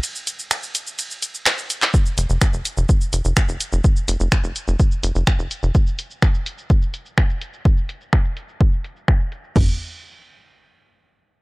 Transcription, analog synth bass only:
X:1
M:4/4
L:1/16
Q:1/4=126
K:Cphr
V:1 name="Analog synth bass" clef=bass
z16 | z2 F,,, F,,, z F,,, z F,,, z2 F,,, F,,, z F,,, z F,,, | z2 F,,, F,,, z F,,, z F,,, z2 F,,, F,,, z F,,, z F,,, | z16 |
z16 | F,,,2 z12 z2 |]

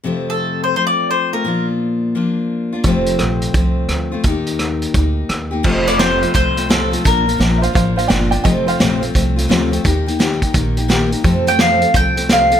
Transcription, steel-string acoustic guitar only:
X:1
M:4/4
L:1/8
Q:"Swing" 1/4=172
K:Fmix
V:1 name="Steel-string acoustic guitar"
[F,,C,F,A,CF]4 [F,A,CF]3 [F,A,CF] | [B,,F,B,DF]4 [F,B,DF]3 [B,DF] | [F,,C,F,A,CF]4 [F,A,CF]3 [F,A,CF] | [E,B,EG]4 [B,EG]3 [B,EG] |
[F,,C,F,A,CF] [F,A,CF] [F,,C,F,A,CF] [F,A,CF] [F,A,CF] [F,A,CF] [F,,C,F,A,CF] [F,A,CF] | [B,,F,B,DF] [B,DF] [B,,F,B,DF] [B,DF] [F,B,DF] [B,DF] [B,,F,B,DF] [B,DF] | [F,,C,F,A,CF] [F,A,CF] [F,,C,F,A,CF] [F,A,CF] [F,A,CF] [F,A,CF] [F,,C,F,A,CF] [F,A,CF] | [E,B,EG] [B,EG] [E,B,EG] [B,EG] [E,B,EG] [B,EG] [E,B,EG] [B,EG] |
[F,,C,F,A,CA] [F,A,CA] [F,,C,F,A,CA] [F,A,CA] [F,A,CA] [F,A,CA] [F,,C,F,A,CA] [F,A,CA] |]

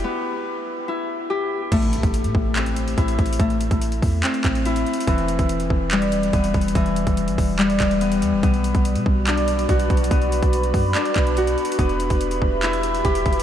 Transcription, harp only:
X:1
M:4/4
L:1/8
Q:1/4=143
K:Em
V:1 name="Harp"
[B,EG]4 E2 G2 | A,4 C2 E2 | A,4 C2 E2 | E,4 G,2 B,2 |
E,4 G,2 B,2 | B,4 D2 F2 | B,4 D2 F2 | B,4 E2 G2 |]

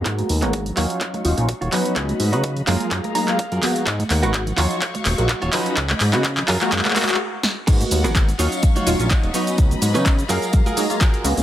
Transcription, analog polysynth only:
X:1
M:4/4
L:1/16
Q:"Swing 16ths" 1/4=126
K:G#dor
V:1 name="Analog polysynth"
[G,A,B,F]2 z [G,A,B,F]2 z [F,CDe]4 [F,CDE] [F,CDE] z2 [F,B,CD]2- | [F,B,CD]3 [F,B,CD]2 z [F,G,A,E]4 [F,G,A,D] [F,G,A,E] z2 [G,A,B,F]2 | z3 [G,A,B,F]2 z [F,CDE]2 z3 [G,A,F]2 z [F,CDE]2 | z3 [G,A,B,F] z3 [G,A,F] [G,A,F]2 [G,A,F]2 z4 |
[G,A,B,F]3 [G,A,B,F]2 z [F,CDe]4 [F,CDE] [F,CDE] z2 [F,B,CD]2- | [F,B,CD]3 [F,B,CD]2 z [F,G,A,e]4 [F,G,A,D] [F,G,A,E] z2 [G,A,B,F]2 |]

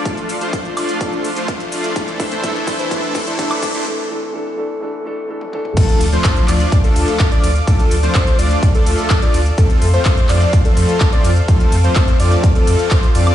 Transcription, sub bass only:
X:1
M:4/4
L:1/8
Q:1/4=126
K:Dm
V:1 name="Sub bass" clef=bass
z D,, z D,, z D,, z2 | z8 | z8 | D,, D,, D,, D,, D,, D,, D,, D,, |
D,, D,, D,, D,, D,, D,, D,, D,, | F,, F,, F,, F,, F,, F,, F,, F,, | F,, F,, F,, F,, F,, F,, F,, F,, |]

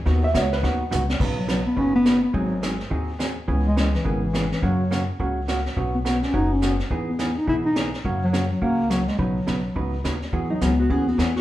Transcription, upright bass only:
X:1
M:4/4
L:1/8
Q:"Swing" 1/4=210
K:B
V:1 name="Upright bass" clef=bass
D,,2 C,,2 D,,2 C,,2 | B,,,4 F,,,4 | G,,,4 D,,4 | C,,4 G,,,4 |
F,,4 C,,4 | B,,,4 F,,,4 | E,,4 B,,,4 | F,,4 C,,4 |
B,,,2 B,,,2 C,,2 D,,2 | E,,2 C,,2 D,,2 E,,2 |]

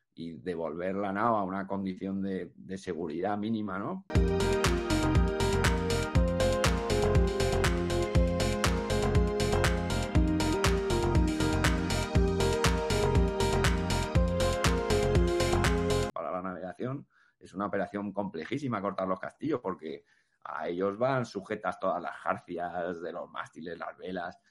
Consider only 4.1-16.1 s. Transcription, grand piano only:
X:1
M:4/4
L:1/16
Q:1/4=120
K:Fm
V:1 name="Grand piano"
z2 [G,B,EB]4 [G,B,EB]4 [G,B,EB]4 [G,B,EB] z | z2 [A,CFc]4 [A,CFc]4 [A,CFc]4 [A,CFc] z | z2 [A,CFc]4 [A,CFc]4 [A,CFc] [A,CFc]3 [G,B,EB]2- | [G,B,EB]2 [G,B,EB]4 [G,B,EB]4 [G,B,EB]4 [G,B,EB] z |
z2 [G,B,EB]4 [G,B,EB]4 [G,B,EB]4 [G,B,EB] z | z2 [A,CFc]4 [A,CFc]4 [A,CFc]4 [A,CFc] z |]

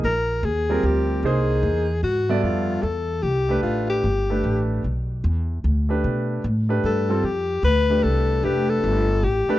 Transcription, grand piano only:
X:1
M:3/4
L:1/8
Q:"Swing" 1/4=150
K:Cm
V:1 name="Grand piano"
z3 [G,CFB]3 | [B,^D^Gc]3 z2 [=G,,_C=A=d=e]- | [K:Flyd] [G,,_CAde]2 z3 [A,DGB]- | [A,DGB]2 z [A,DGB]3 |
z4 z [A,DGB]- | [A,DGB]2 z [A,DGB]2 [G,CFA] | z3 [A,DGB]3 | [A,DGB]3 z2 [A,DGB] |]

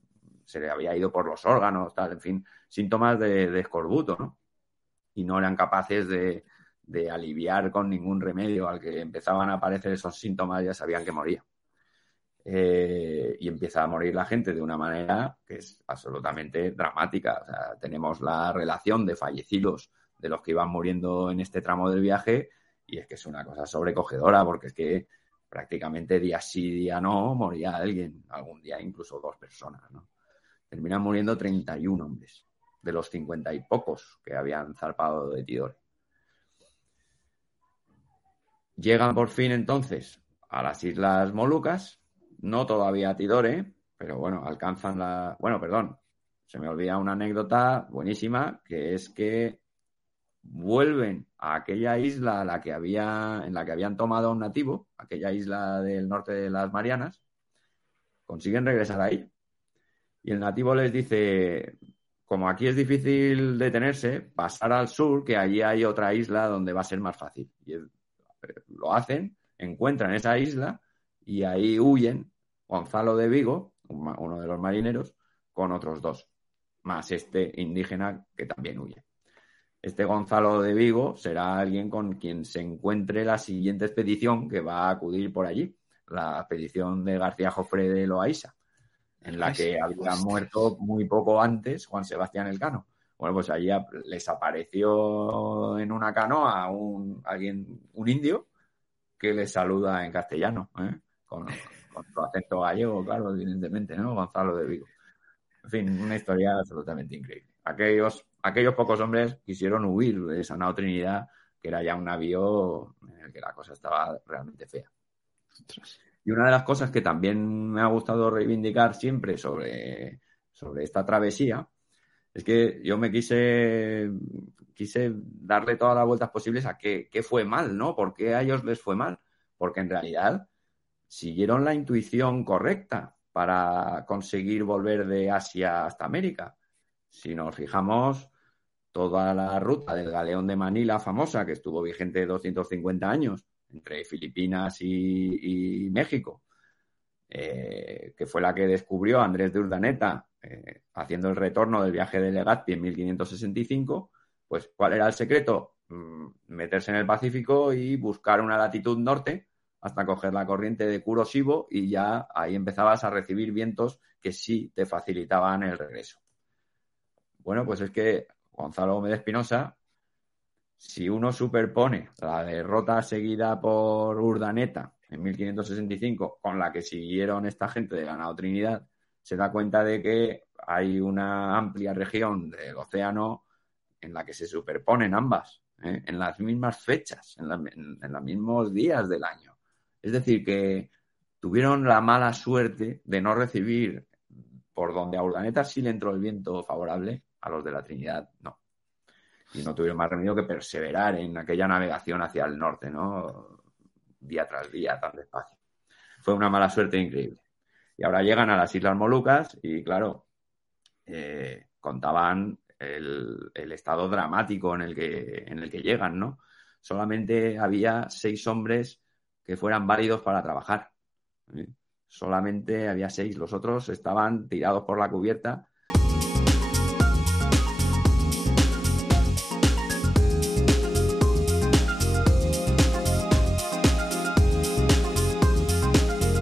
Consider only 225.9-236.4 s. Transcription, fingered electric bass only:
X:1
M:4/4
L:1/16
Q:"Swing 16ths" 1/4=114
K:Fm
V:1 name="Fingered electric bass" clef=bass
F,,, E,, z C,, z2 F,,, z2 E,, F,, D,, z2 F,,,2 | F,,, E,, z C,, z2 F,,, z A,,, F,,, z4 z F,,, | F,,, E,, z C,, z2 F,,, z2 E,, F,, C,, z2 F,,,2 | F,,, E,, z C,, z2 F,,, z A,,, F,,, z6 |
F,,, E,, z C,, z2 F,,, z2 E,, F,, C,, z2 F,,,2 |]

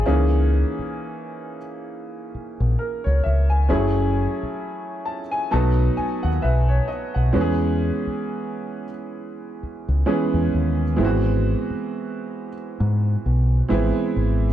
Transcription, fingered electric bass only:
X:1
M:4/4
L:1/16
Q:"Swing 16ths" 1/4=66
K:Elyd
V:1 name="Fingered electric bass" clef=bass
C,,3 z8 A,,, z C,, C,,2 | F,,,3 z4 z B,,,2 z D,, B,,,2 z B,,, | E,,3 z8 C,, z E,, D,,2 | G,,,3 z4 z G,,2 B,,,2 G,,, z G,,,2 |]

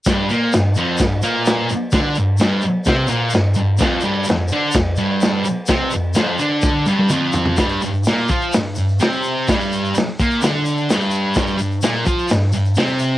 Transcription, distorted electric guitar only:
X:1
M:4/4
L:1/8
Q:1/4=127
K:Flyd
V:1 name="Distorted electric guitar" clef=bass
[G,,G,] [_B,,_B,] G,, [F,,F,] G,, [B,,B,]2 z | [D,D] G,, [G,,G,] z [C,C] [_B,,_B,] G,, G,, | [F,,F,] [G,,G,] F,, [D,D] F,, [G,,G,]2 z | [C,C] F,, [F,,F,] [D,D]2 [G,,G,] [F,,F,]2 |
[G,,G,] G,, [_B,,_B,] [F,F] G,, G,, [C,C]2 | [G,,G,]2 z [_B,,_B,] [D,D]2 [G,,G,]2 | [G,,G,] G,, [_B,,_B,] [F,F] G,, G,, [C,C]2 |]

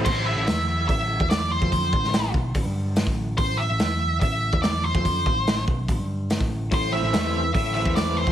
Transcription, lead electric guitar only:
X:1
M:4/4
L:1/8
Q:1/4=144
K:Am
V:1 name="Lead electric guitar"
c e3 e2 d c- | c3 z4 z | c e3 e2 d c- | c3 z4 z |
c e3 e e d c |]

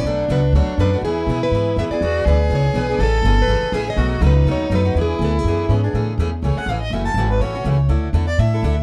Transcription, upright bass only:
X:1
M:4/4
L:1/8
Q:"Swing" 1/4=244
K:A
V:1 name="Upright bass" clef=bass
B,,,2 C,,2 D,, z F,,2 | E,,2 B,,2 G,,2 F,, z | E,,2 D,,2 C,,2 B,,,2 | A,,,2 =G,,,2 ^G,,, z A,,,2 |
B,,,2 C,,2 ^D,,2 F,,2 | E,,2 D,,2 F,,2 G,,2 | A,,2 E,,2 C,, z A,,,2 | F,,,2 G,,,2 A,,,2 C,,2 |
D,,2 E,,2 A,,2 D,,2 |]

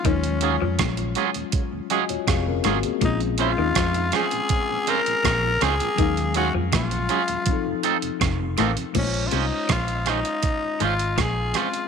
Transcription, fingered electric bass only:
X:1
M:4/4
L:1/16
Q:1/4=81
K:Bbm
V:1 name="Fingered electric bass" clef=bass
E,,3 F,, B,,,2 z6 F,,,2 A,,, z | B,,,3 E,, F,,2 z6 B,,,2 D,, z | E,,3 F,, B,,,2 z6 F,,,2 =A,,, z | B,,,2 C,, z B,,,3 z3 A,,,2 B,,,2 z2 |]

